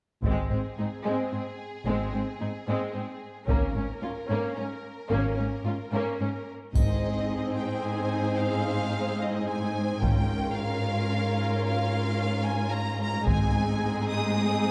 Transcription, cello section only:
0.23 G#2
0.51 G#2
0.78 G#2
1.06 G#2
1.33 G#2
1.86 G#2
2.13 G#2
2.41 G#2
2.67 G#2
2.93 G#2
3.48 G#2
3.74 G#2
4.01 G#2
4.30 G#2
4.57 G#2
5.11 G#2
5.38 G#2
5.64 G#2
5.92 G#2
6.20 G#2
6.74 G#2
10.03 G#2
13.25 G#2

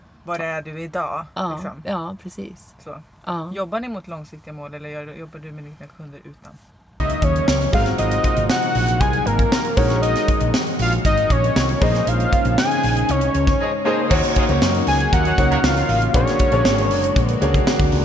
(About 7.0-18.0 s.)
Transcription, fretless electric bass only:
Already playing: C#2
7.22 D#2
7.48 C#2
7.73 G#1
7.99 G#1
8.37 G#1
8.75 A#1
9.01 C2
9.26 G#1
9.78 A#1
10.41 A#1
10.79 A#1
11.05 G#1
11.30 A#1
11.56 C2
11.82 A#1
12.07 A#1
12.45 A#1
12.84 A#1
13.09 C2
13.35 C#2
14.11 D#2
14.49 C#2
14.62 F#2
14.87 C#2
15.13 D#2
15.38 C#2
15.63 C#2
15.89 A1
16.14 A#1
16.52 A#1
16.65 G#1
16.91 F#1
17.16 A#1
17.41 C#2
17.80 D2
17.93 C#2

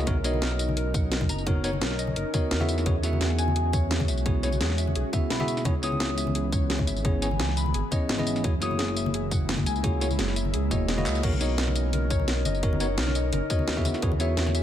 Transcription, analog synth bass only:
0.07 B1
0.42 B1
1.29 F#1
1.81 B1
2.16 F#1
2.51 E2
2.86 E2
3.21 E2
4.08 B1
4.61 E2
4.96 B1
5.31 B1
5.65 C#2
6.00 C#2
6.87 G#1
7.40 C#2
7.74 G#1
8.09 G#1
8.44 F#1
8.79 F#1
9.66 C#2
10.19 F#1
10.54 C#2
10.71 E1
11.06 C#2
11.23 B1
11.58 B1
12.46 F#1
12.98 B1
13.33 F#1
13.68 D#2
13.85 E2
14.03 E2
14.37 E2

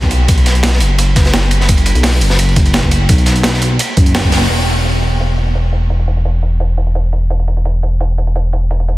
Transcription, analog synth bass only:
Already playing: B1
0.81 F#1
1.95 B1
2.21 F#1
3.09 B1
3.97 F#1
4.32 F#1
4.50 E1

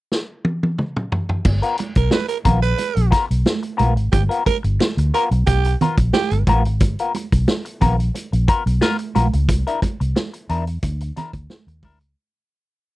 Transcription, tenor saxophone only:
1.97 A#4
2.12 B4
2.29 A#4
2.63 B4
4.12 G4
4.46 A#4
5.14 A#4
5.46 G4
6.14 G4

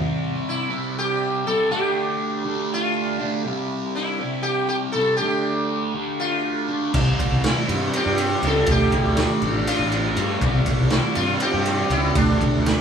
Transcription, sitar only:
0.49 E4
0.99 G4
1.47 A4
1.71 G4
2.74 F4
3.95 E4
4.43 G4
4.69 G4
4.92 A4
5.17 G4
6.20 F4
7.46 E4
7.96 G4
8.47 A4
8.71 G4
9.67 F4
10.91 E4
11.15 F4
11.42 G4
11.92 E4
12.17 D4

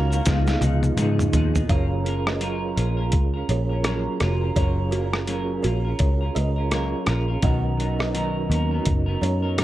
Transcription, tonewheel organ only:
Already playing: C#4 D#4 F#4 A#4
0.25 B3 D#4 F4
0.30 G#4
1.67 C#4 F4 A#4
1.73 G#4
7.40 C#4 D#4 F#4
7.46 A#4

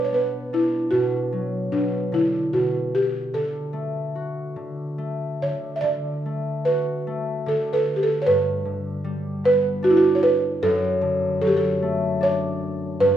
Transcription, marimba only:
0.05 C#5
0.14 B4
0.54 E4
0.91 F#4
1.72 D4
2.14 E4
2.53 F#4
2.95 G4
3.34 A4
5.42 C#5
5.76 E5
5.81 D5
6.65 B4
7.48 A4
7.73 A4 B4
7.96 G4
8.03 A4
8.22 C#5
8.27 B4
9.45 B4
9.84 F#4
9.90 E4
9.97 F#4
10.15 C#5
10.23 B4
10.63 A4
11.42 A4
11.47 G4
11.57 A4
12.23 C#5
13.00 B4

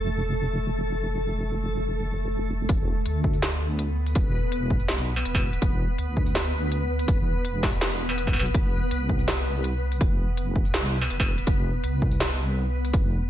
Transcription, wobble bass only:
Already playing: F1
2.69 E1
3.06 D2
4.16 E1
4.89 B1
5.25 E1
5.62 E1
5.98 D2
7.08 E1
7.81 E1
8.36 B1
8.54 F1
8.91 C2
10.01 F1
10.74 C2
11.11 F1
11.47 F1
11.84 C2
12.94 F1

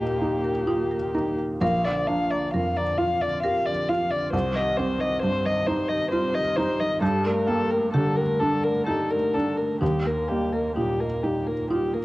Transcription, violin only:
Already playing: G4
1.62 F5
1.84 D5
2.07 F5
2.30 D5
2.54 F5
2.77 D5
2.98 F5
3.21 D5
3.43 F5
3.66 D5
3.89 F5
4.11 D5
4.33 C5
4.55 D#5
4.77 C5
5.00 D#5
5.22 C5
5.46 D#5
5.66 C5
5.88 D#5
6.11 C5
6.34 D#5
6.56 C5
6.80 D#5
7.02 A4
7.25 A#4
7.47 A4
7.70 A#4
7.93 A4
8.16 A#4
8.40 A4
8.64 A#4
8.87 A4
9.11 A#4
9.34 A4
9.57 A#4
9.81 G4
10.06 A#4
10.28 G4
10.52 A#4
10.76 G4
11.00 A#4
11.23 G4
11.47 A#4
11.71 G4
11.94 A#4

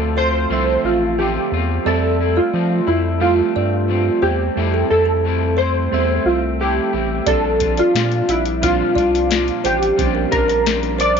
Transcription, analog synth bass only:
Already playing: D2
0.50 C2
0.84 A1
1.52 E2
1.86 F2
2.54 F3
2.88 F2
3.56 G2
4.22 E2
4.57 F2
4.91 F2
5.93 E2
6.25 C2
6.94 A1
7.27 A#1
7.95 A#2
8.29 A#1
8.96 C2
9.65 A1
9.99 A#1
10.33 A#1

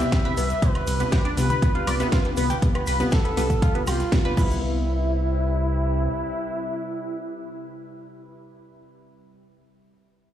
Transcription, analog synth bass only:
0.37 C2
0.87 C2
1.37 C2
1.87 C2
2.37 C2
2.87 C2
3.37 C2
3.87 C2
4.37 C2

